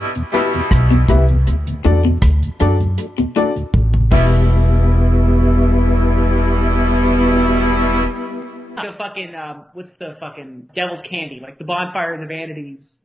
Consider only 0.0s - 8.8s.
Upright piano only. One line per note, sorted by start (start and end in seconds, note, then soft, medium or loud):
0.33 0.47 E4 medium
0.33 0.47 G4 medium
0.33 0.47 B4 medium
0.33 0.47 E5 medium
1.09 1.22 E4 medium
1.09 1.22 G4 medium
1.09 1.23 B4 medium
1.09 1.23 E5 medium
1.85 1.98 D4 medium
1.85 1.98 F#4 medium
1.85 1.98 A4 medium
1.85 1.99 D5 loud
2.60 2.74 D4 medium
2.60 2.74 F#4 medium
2.60 2.74 A4 medium
2.60 2.74 D5 loud
3.36 3.49 D4 medium
3.36 3.50 F#4 medium
3.36 3.50 A4 medium
3.36 3.50 D5 loud
4.12 8.04 E4 medium
4.12 8.04 G4 medium
4.12 8.04 B4 medium
4.12 8.05 E5 medium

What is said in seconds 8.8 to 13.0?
like the fucking um, what's the fucking Devil's Candy, like the Bonfire and the Vanities